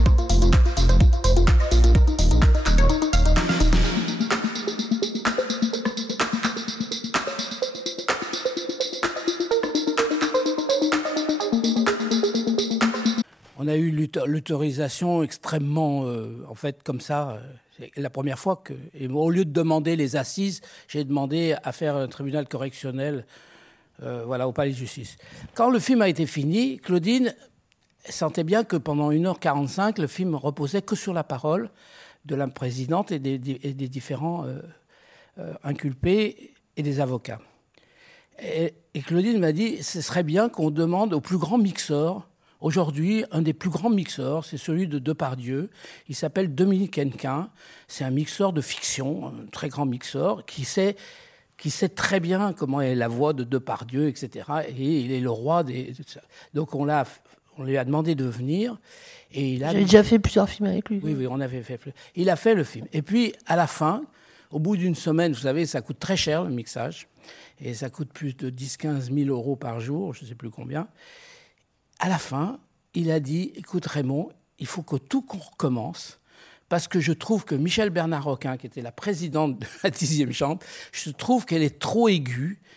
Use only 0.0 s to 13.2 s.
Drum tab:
HH |xxoxxxoxxxoxxxox|xxoxxxoxxxoxxxox|----------------|----------------|
TB |xxxxxxxxxxxxxxxx|xxxxxxxxxxxxxxxx|xxxxxxxxxxxxxxxx|xxxxxxxxxxxxxxxx|
CP |----x-------x---|----x-x-----x---|----x-------x---|----x-x-----x---|
SD |----------------|------------oo-o|----------------|-r--------------|
BD |o---o---o---o---|o---o-----------|----------------|----------------|

HH |----------------|----------------|----------------|
TB |xxxxxxxxxxxxxxxx|xxxxxxxxxxxxxxxx|xxxxxxxxxxxxxxxx|
CP |----x-------x---|----x-x-----x---|----x-------x---|
SD |----------------|-r--------------|----------------|
BD |----------------|----------------|----------------|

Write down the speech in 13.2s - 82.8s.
On a eu l'auto- l'autorisation extrêmement. euh, en fait, comme ça. euh, c'est la première fois que. Et au lieu de demander les assises, j'ai demandé à faire un tribunal correctionnel. euh, voilà, au palais de justice. Quand le film a été fini, Claudine sentait bien que pendant 1h45, le film reposait que sur la parole de la présidente et des, différents euh, euh, inculpés et des avocats. Et, Claudine m'a dit, ce serait bien qu'on demande au plus grand mixeur, aujourd'hui, un des plus grands mixeurs, c'est celui de Depardieu, il s'appelle Dominique Hennequin, c'est un mixeur de fiction, un très grand mixeur, qui sait, qui sait très bien comment est la voix de Depardieu, etc. Et il est le roi des... Donc on, l'a, on lui a demandé de venir, et il a... J'ai déjà fait plusieurs films avec lui. Oui, oui, on avait fait. Il a fait le film. Et puis, à la fin, au bout d'une semaine, vous savez, ça coûte très cher le mixage. Et ça coûte plus de 10-15 000 euros par jour, je ne sais plus combien. À la fin, il a dit Écoute, Raymond, il faut que tout qu'on recommence. Parce que je trouve que Michel Bernard-Roquin, qui était la présidente de la dixième chambre, je trouve qu'elle est trop aiguë.